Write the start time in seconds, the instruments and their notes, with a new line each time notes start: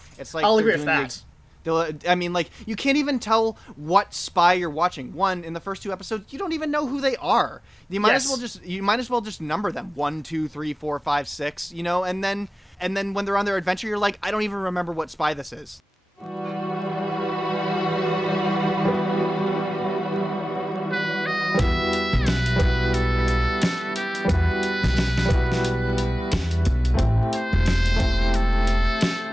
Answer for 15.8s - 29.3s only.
16.20 string section E3 G3 F#4, synth texture B4
18.85 upright piano G3 B3
18.91 upright piano E4 F#4
20.92 muted trumpet B4
21.26 muted trumpet D#5
21.54 upright piano G3 B3
21.59 upright bass E2, upright piano E4, muted trumpet E5, kick, closed hi-hat
21.63 upright piano F#4
21.93 closed hi-hat
22.13 upright bass B1
22.26 muted trumpet B4, snare, closed hi-hat
22.46 closed hi-hat
22.56 upright piano G3 B3, closed hi-hat
22.60 upright piano E4, kick
22.65 upright piano F#4
22.94 muted trumpet A4, closed hi-hat
23.28 closed hi-hat
23.62 snare, closed hi-hat
23.96 muted trumpet G4, closed hi-hat
24.15 closed hi-hat
24.25 upright piano G3 B3
24.29 upright bass E2, upright piano E4, muted trumpet B4, kick, closed hi-hat
24.34 upright piano F#4
24.63 closed hi-hat
24.83 upright bass B1, snare
24.97 snare, open hi-hat
25.18 snare
25.25 upright piano G3 B3
25.30 upright piano E4, kick, closed hi-hat
25.35 upright piano F#4
25.52 snare
25.64 closed hi-hat
25.98 closed hi-hat
26.32 upright bass E2, snare, closed hi-hat
26.51 closed hi-hat
26.65 upright bass B1, closed hi-hat
26.85 closed hi-hat
26.94 upright piano A3 C4
26.99 upright bass A1, upright piano E4, kick, closed hi-hat
27.03 upright piano G4
27.33 muted trumpet C5, closed hi-hat
27.53 upright bass E1
27.66 snare, closed hi-hat
27.86 closed hi-hat
27.96 upright piano A3 C4
28.00 upright piano E4, kick, closed hi-hat
28.05 upright piano G4
28.34 muted trumpet A4, closed hi-hat
28.67 closed hi-hat
29.01 snare, closed hi-hat